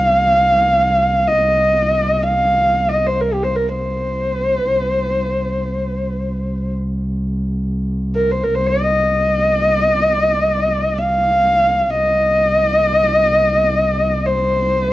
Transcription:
Already playing: double bass C2, horsehead fiddle F5
1.28 horsehead fiddle D#5
2.23 horsehead fiddle F5
2.89 horsehead fiddle D#5
3.07 horsehead fiddle C5
3.21 horsehead fiddle A#4
3.33 horsehead fiddle G4
3.44 horsehead fiddle C5
3.56 horsehead fiddle A#4
3.69 horsehead fiddle C5
4.67 double bass C2
8.15 horsehead fiddle A#4
8.31 horsehead fiddle C5
8.44 horsehead fiddle A#4
8.55 horsehead fiddle C5
8.67 horsehead fiddle D#5
10.99 horsehead fiddle F5
11.90 double bass C2, horsehead fiddle D#5
14.26 horsehead fiddle C5

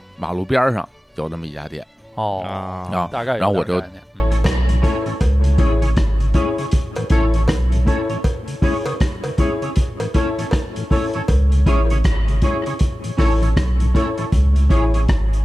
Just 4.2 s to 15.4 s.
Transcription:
Already playing: sub bass A1
4.30 tonewheel organ A2 E3, clean electric guitar C#4 E4 A4 C#5, closed hi-hat
4.44 sub bass B1, kick, cross-stick, closed hi-hat, cowbell
4.69 tonewheel organ A2 E3, grand piano A4 C#5, closed hi-hat
4.82 tonewheel organ A3 C#4 E4, clean electric guitar C#4 E4 A4 C#5, grand piano E4 A4 C#5, kick, closed hi-hat
5.06 tonewheel organ A2 E3, clean electric guitar C#4 E4 A4 C#5, closed hi-hat
5.21 sub bass C#2, kick, closed hi-hat, cowbell
5.44 tonewheel organ C#3, closed hi-hat
5.57 sub bass A1, tonewheel organ G#3 C#4 E4, clean electric guitar C#4 E4 G#4 C#5, grand piano E4 G#4 C#5, kick, closed hi-hat
5.82 tonewheel organ C#3, clean electric guitar C#4 E4 G#4 C#5, closed hi-hat
5.97 sub bass G#1, kick, cross-stick, closed hi-hat
6.20 tonewheel organ C#3, closed hi-hat
6.34 tonewheel organ G#3 C#4 E4, clean electric guitar C#4 E4 G#4 C#5, grand piano E4 G#4 C#5, kick, closed hi-hat
6.58 tonewheel organ C#3, clean electric guitar C#4 E4 G#4 C#5, closed hi-hat
6.71 kick, closed hi-hat
6.96 tonewheel organ A2 E3, closed hi-hat, cowbell
7.10 sub bass A1, tonewheel organ A3 C#4 E4, clean electric guitar C#4 E4 A4 C#5, grand piano E4 A4 C#5, kick, closed hi-hat
7.34 tonewheel organ A2 E3, clean electric guitar C#4 E4 A4 C#5, closed hi-hat
7.48 sub bass B1, kick, cross-stick, closed hi-hat, cowbell
7.72 tonewheel organ A2 E3, grand piano A4 C#5, closed hi-hat
7.85 tonewheel organ A3 C#4 E4, clean electric guitar C#4 E4 A4 C#5, grand piano E4 A4 C#5, kick, closed hi-hat
8.10 tonewheel organ A2 E3, clean electric guitar C#4 E4 A4 C#5, closed hi-hat
8.24 kick, closed hi-hat, cowbell
8.48 tonewheel organ C#3, closed hi-hat
8.62 tonewheel organ G#3 C#4 E4, clean electric guitar C#4 E4 G#4 C#5, grand piano E4 G#4 C#5, kick, open hi-hat
8.86 tonewheel organ C#3, clean electric guitar C#4 E4 G#4 C#5, closed hi-hat, cowbell
9.00 kick, cross-stick, closed hi-hat
9.24 tonewheel organ C#3, closed hi-hat, cowbell
9.38 tonewheel organ G#3 C#4 E4, clean electric guitar C#4 E4 G#4 C#5, grand piano E4 G#4 C#5, kick, closed hi-hat
9.62 tonewheel organ C#3, clean electric guitar C#4 E4 G#4 C#5, closed hi-hat
9.76 kick, closed hi-hat
10.00 tonewheel organ A2 E3, closed hi-hat, cowbell
10.14 tonewheel organ A3 C#4 E4, clean electric guitar C#4 E4 A4 C#5, grand piano E4 A4 C#5, kick, closed hi-hat
10.38 tonewheel organ A2 E3, clean electric guitar C#4 E4 A4 C#5, closed hi-hat
10.51 kick, cross-stick, closed hi-hat, cowbell
10.76 tonewheel organ A2 E3, grand piano A4 C#5, closed hi-hat
10.90 tonewheel organ A3 C#4 E4, clean electric guitar C#4 E4 A4 C#5, grand piano E4 A4 C#5, kick, open hi-hat
11.14 tonewheel organ A2 E3, clean electric guitar C#4 E4 A4 C#5, closed hi-hat
11.28 sub bass C#2, kick, closed hi-hat, cowbell
11.52 tonewheel organ C#3, closed hi-hat
11.66 sub bass A1, tonewheel organ G#3 C#4 E4, clean electric guitar C#4 E4 G#4 C#5, grand piano E4 G#4 C#5, kick, closed hi-hat
11.90 tonewheel organ C#3, clean electric guitar C#4 E4 G#4 C#5, closed hi-hat
12.04 sub bass G#1, kick, cross-stick, closed hi-hat
12.28 tonewheel organ C#3, closed hi-hat
12.42 tonewheel organ G#3 C#4 E4, clean electric guitar C#4 E4 G#4 C#5, grand piano E4 G#4 C#5, kick, closed hi-hat
12.66 tonewheel organ C#3, clean electric guitar C#4 E4 G#4 C#5, closed hi-hat
12.79 kick, closed hi-hat
13.04 tonewheel organ A2 E3, closed hi-hat
13.17 sub bass A1, tonewheel organ A3 C#4 E4, clean electric guitar C#4 E4 A4 C#5, grand piano E4 A4 C#5, kick, cross-stick, open hi-hat
13.42 tonewheel organ A2 E3, clean electric guitar C#4 E4 A4 C#5, closed hi-hat
13.57 sub bass B1, kick, cross-stick, closed hi-hat
13.80 tonewheel organ A2 E3, closed hi-hat
13.94 tonewheel organ A3 C#4 E4, clean electric guitar C#4 E4 A4 C#5, grand piano E4 A4 C#5, kick, closed hi-hat
14.17 tonewheel organ A2 E3, clean electric guitar C#4 E4 A4 C#5, grand piano A4 C#5, closed hi-hat
14.32 sub bass C#2, kick, closed hi-hat
14.56 closed hi-hat
14.69 sub bass A1, clean electric guitar C#4 E4 G#4 C#5, grand piano E4 G#4 C#5, kick, closed hi-hat
14.94 clean electric guitar C#4 E4 G#4 C#5, closed hi-hat
15.08 sub bass G#1, kick, cross-stick, closed hi-hat
15.33 closed hi-hat

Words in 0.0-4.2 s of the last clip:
马路边上有那么一家店，哦啊啊大概然后我就